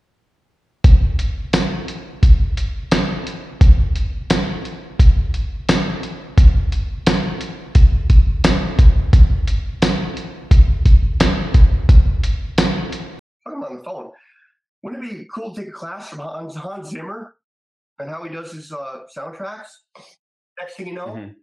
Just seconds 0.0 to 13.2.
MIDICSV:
0, 0, Header, 1, 2, 480
1, 0, Start_track
1, 0, Tempo, 690449
1, 587, Time_signature, 4, 2, 24, 8
1, 9172, End_track
2, 0, Start_track
2, 0, Title_t, "Drums"
2, 586, Note_on_c, 9, 42, 74
2, 587, Note_on_c, 9, 36, 103
2, 655, Note_off_c, 9, 42, 0
2, 656, Note_off_c, 9, 36, 0
2, 827, Note_on_c, 9, 42, 59
2, 896, Note_off_c, 9, 42, 0
2, 1065, Note_on_c, 9, 42, 72
2, 1065, Note_on_c, 9, 54, 93
2, 1068, Note_on_c, 9, 38, 89
2, 1134, Note_off_c, 9, 42, 0
2, 1134, Note_off_c, 9, 54, 0
2, 1138, Note_off_c, 9, 38, 0
2, 1309, Note_on_c, 9, 42, 58
2, 1378, Note_off_c, 9, 42, 0
2, 1548, Note_on_c, 9, 36, 76
2, 1549, Note_on_c, 9, 42, 81
2, 1618, Note_off_c, 9, 36, 0
2, 1618, Note_off_c, 9, 42, 0
2, 1789, Note_on_c, 9, 42, 58
2, 1858, Note_off_c, 9, 42, 0
2, 2026, Note_on_c, 9, 42, 75
2, 2026, Note_on_c, 9, 54, 95
2, 2030, Note_on_c, 9, 38, 97
2, 2096, Note_off_c, 9, 42, 0
2, 2096, Note_off_c, 9, 54, 0
2, 2099, Note_off_c, 9, 38, 0
2, 2271, Note_on_c, 9, 42, 64
2, 2341, Note_off_c, 9, 42, 0
2, 2510, Note_on_c, 9, 36, 112
2, 2510, Note_on_c, 9, 42, 71
2, 2579, Note_off_c, 9, 36, 0
2, 2579, Note_off_c, 9, 42, 0
2, 2750, Note_on_c, 9, 42, 54
2, 2819, Note_off_c, 9, 42, 0
2, 2989, Note_on_c, 9, 42, 69
2, 2989, Note_on_c, 9, 54, 99
2, 2993, Note_on_c, 9, 38, 92
2, 3059, Note_off_c, 9, 42, 0
2, 3059, Note_off_c, 9, 54, 0
2, 3062, Note_off_c, 9, 38, 0
2, 3234, Note_on_c, 9, 42, 48
2, 3303, Note_off_c, 9, 42, 0
2, 3472, Note_on_c, 9, 36, 78
2, 3474, Note_on_c, 9, 42, 74
2, 3542, Note_off_c, 9, 36, 0
2, 3544, Note_off_c, 9, 42, 0
2, 3712, Note_on_c, 9, 42, 53
2, 3782, Note_off_c, 9, 42, 0
2, 3953, Note_on_c, 9, 42, 71
2, 3953, Note_on_c, 9, 54, 105
2, 3957, Note_on_c, 9, 38, 101
2, 4023, Note_off_c, 9, 42, 0
2, 4023, Note_off_c, 9, 54, 0
2, 4026, Note_off_c, 9, 38, 0
2, 4193, Note_on_c, 9, 42, 56
2, 4263, Note_off_c, 9, 42, 0
2, 4432, Note_on_c, 9, 36, 109
2, 4433, Note_on_c, 9, 42, 84
2, 4502, Note_off_c, 9, 36, 0
2, 4502, Note_off_c, 9, 42, 0
2, 4673, Note_on_c, 9, 42, 61
2, 4743, Note_off_c, 9, 42, 0
2, 4912, Note_on_c, 9, 42, 76
2, 4912, Note_on_c, 9, 54, 99
2, 4915, Note_on_c, 9, 38, 104
2, 4981, Note_off_c, 9, 42, 0
2, 4981, Note_off_c, 9, 54, 0
2, 4985, Note_off_c, 9, 38, 0
2, 5149, Note_on_c, 9, 42, 56
2, 5218, Note_off_c, 9, 42, 0
2, 5387, Note_on_c, 9, 42, 92
2, 5390, Note_on_c, 9, 36, 80
2, 5457, Note_off_c, 9, 42, 0
2, 5460, Note_off_c, 9, 36, 0
2, 5628, Note_on_c, 9, 42, 60
2, 5630, Note_on_c, 9, 36, 73
2, 5698, Note_off_c, 9, 42, 0
2, 5699, Note_off_c, 9, 36, 0
2, 5868, Note_on_c, 9, 42, 83
2, 5868, Note_on_c, 9, 54, 107
2, 5871, Note_on_c, 9, 38, 112
2, 5937, Note_off_c, 9, 42, 0
2, 5937, Note_off_c, 9, 54, 0
2, 5941, Note_off_c, 9, 38, 0
2, 6108, Note_on_c, 9, 42, 61
2, 6109, Note_on_c, 9, 36, 83
2, 6178, Note_off_c, 9, 42, 0
2, 6179, Note_off_c, 9, 36, 0
2, 6348, Note_on_c, 9, 36, 117
2, 6348, Note_on_c, 9, 42, 86
2, 6417, Note_off_c, 9, 36, 0
2, 6417, Note_off_c, 9, 42, 0
2, 6587, Note_on_c, 9, 42, 62
2, 6656, Note_off_c, 9, 42, 0
2, 6827, Note_on_c, 9, 42, 81
2, 6827, Note_on_c, 9, 54, 103
2, 6830, Note_on_c, 9, 38, 99
2, 6896, Note_off_c, 9, 42, 0
2, 6896, Note_off_c, 9, 54, 0
2, 6900, Note_off_c, 9, 38, 0
2, 7069, Note_on_c, 9, 42, 51
2, 7139, Note_off_c, 9, 42, 0
2, 7307, Note_on_c, 9, 36, 83
2, 7309, Note_on_c, 9, 42, 79
2, 7377, Note_off_c, 9, 36, 0
2, 7378, Note_off_c, 9, 42, 0
2, 7547, Note_on_c, 9, 36, 74
2, 7547, Note_on_c, 9, 42, 60
2, 7616, Note_off_c, 9, 36, 0
2, 7616, Note_off_c, 9, 42, 0
2, 7787, Note_on_c, 9, 42, 73
2, 7787, Note_on_c, 9, 54, 103
2, 7791, Note_on_c, 9, 38, 104
2, 7857, Note_off_c, 9, 42, 0
2, 7857, Note_off_c, 9, 54, 0
2, 7860, Note_off_c, 9, 38, 0
2, 8025, Note_on_c, 9, 42, 59
2, 8026, Note_on_c, 9, 36, 78
2, 8094, Note_off_c, 9, 42, 0
2, 8095, Note_off_c, 9, 36, 0
2, 8266, Note_on_c, 9, 36, 111
2, 8266, Note_on_c, 9, 42, 83
2, 8335, Note_off_c, 9, 36, 0
2, 8336, Note_off_c, 9, 42, 0
2, 8506, Note_on_c, 9, 42, 67
2, 8575, Note_off_c, 9, 42, 0
2, 8744, Note_on_c, 9, 42, 82
2, 8744, Note_on_c, 9, 54, 103
2, 8747, Note_on_c, 9, 38, 105
2, 8813, Note_off_c, 9, 42, 0
2, 8813, Note_off_c, 9, 54, 0
2, 8817, Note_off_c, 9, 38, 0
2, 8985, Note_on_c, 9, 42, 56
2, 9055, Note_off_c, 9, 42, 0
2, 9172, End_track
0, 0, End_of_file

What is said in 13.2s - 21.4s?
Put Talking on the phone. Wouldn't it be cool to take a class from Hans, Hans Zimmer and how he does his uh, soundtracks? Next thing you know, mm-hmm.